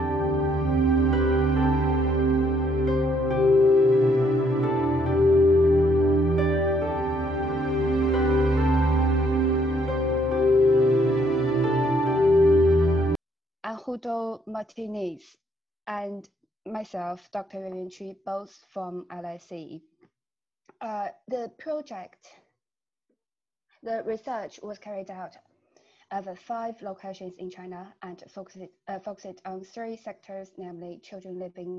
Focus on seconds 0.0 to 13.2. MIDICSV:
0, 0, Header, 1, 3, 480
1, 0, Start_track
1, 0, Tempo, 437956
1, 1230, Time_signature, 4, 2, 24, 8
1, 14416, End_track
2, 0, Start_track
2, 0, Title_t, "Harp"
2, 0, Program_c, 0, 46
2, 0, Note_on_c, 0, 67, 81
2, 0, Note_on_c, 0, 69, 78
2, 0, Note_on_c, 0, 74, 115
2, 448, Note_off_c, 0, 67, 0
2, 1234, Note_on_c, 0, 71, 100
2, 1339, Note_off_c, 0, 74, 0
2, 1707, Note_off_c, 0, 69, 0
2, 1711, Note_on_c, 0, 69, 76
2, 3147, Note_on_c, 0, 72, 88
2, 3213, Note_off_c, 0, 71, 0
2, 3621, Note_on_c, 0, 67, 84
2, 4118, Note_off_c, 0, 69, 0
2, 5075, Note_on_c, 0, 69, 96
2, 5317, Note_off_c, 0, 72, 0
2, 5540, Note_off_c, 0, 67, 0
2, 5545, Note_on_c, 0, 67, 80
2, 6992, Note_on_c, 0, 74, 114
2, 7465, Note_off_c, 0, 69, 0
2, 7470, Note_on_c, 0, 69, 81
2, 8124, Note_off_c, 0, 67, 0
2, 8916, Note_on_c, 0, 71, 106
2, 9016, Note_off_c, 0, 74, 0
2, 9387, Note_off_c, 0, 69, 0
2, 9392, Note_on_c, 0, 69, 75
2, 10826, Note_on_c, 0, 72, 87
2, 10892, Note_off_c, 0, 71, 0
2, 11303, Note_on_c, 0, 67, 81
2, 11799, Note_off_c, 0, 69, 0
2, 12754, Note_on_c, 0, 69, 102
2, 12995, Note_off_c, 0, 72, 0
2, 13218, Note_off_c, 0, 67, 0
2, 13222, Note_on_c, 0, 67, 83
2, 14416, Note_off_c, 0, 67, 0
2, 14416, Note_off_c, 0, 69, 0
2, 14416, End_track
3, 0, Start_track
3, 0, Title_t, "Ambient pad"
3, 0, Program_c, 1, 92
3, 0, Note_on_c, 1, 38, 81
3, 0, Note_on_c, 1, 50, 73
3, 0, Note_on_c, 1, 60, 74
3, 0, Note_on_c, 1, 67, 90
3, 3112, Note_off_c, 1, 50, 0
3, 3112, Note_off_c, 1, 60, 0
3, 3113, Note_off_c, 1, 38, 0
3, 3113, Note_off_c, 1, 67, 0
3, 3149, Note_on_c, 1, 48, 85
3, 3149, Note_on_c, 1, 62, 74
3, 3150, Note_on_c, 1, 47, 77
3, 3150, Note_on_c, 1, 64, 88
3, 5050, Note_off_c, 1, 48, 0
3, 5051, Note_off_c, 1, 47, 0
3, 5051, Note_off_c, 1, 64, 0
3, 5071, Note_on_c, 1, 40, 85
3, 5071, Note_on_c, 1, 52, 71
3, 5071, Note_on_c, 1, 67, 87
3, 6951, Note_off_c, 1, 62, 0
3, 6971, Note_off_c, 1, 40, 0
3, 6971, Note_off_c, 1, 52, 0
3, 6993, Note_on_c, 1, 38, 82
3, 6994, Note_on_c, 1, 50, 72
3, 6995, Note_on_c, 1, 60, 73
3, 10787, Note_off_c, 1, 67, 0
3, 10793, Note_off_c, 1, 38, 0
3, 10794, Note_off_c, 1, 50, 0
3, 10794, Note_off_c, 1, 60, 0
3, 10829, Note_on_c, 1, 48, 80
3, 10829, Note_on_c, 1, 62, 74
3, 10829, Note_on_c, 1, 64, 90
3, 10830, Note_on_c, 1, 47, 74
3, 12730, Note_off_c, 1, 48, 0
3, 12730, Note_off_c, 1, 64, 0
3, 12731, Note_off_c, 1, 47, 0
3, 12749, Note_on_c, 1, 52, 70
3, 12750, Note_on_c, 1, 40, 79
3, 12750, Note_on_c, 1, 67, 92
3, 14416, Note_off_c, 1, 40, 0
3, 14416, Note_off_c, 1, 52, 0
3, 14416, Note_off_c, 1, 62, 0
3, 14416, Note_off_c, 1, 67, 0
3, 14416, End_track
0, 0, End_of_file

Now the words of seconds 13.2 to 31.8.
Enjuto Martinez, and myself, Dr. Yuan Chu, both from LSE. Uh, the project, the research was carried out over five locations in China and focused, uh, focused on three sectors, namely children living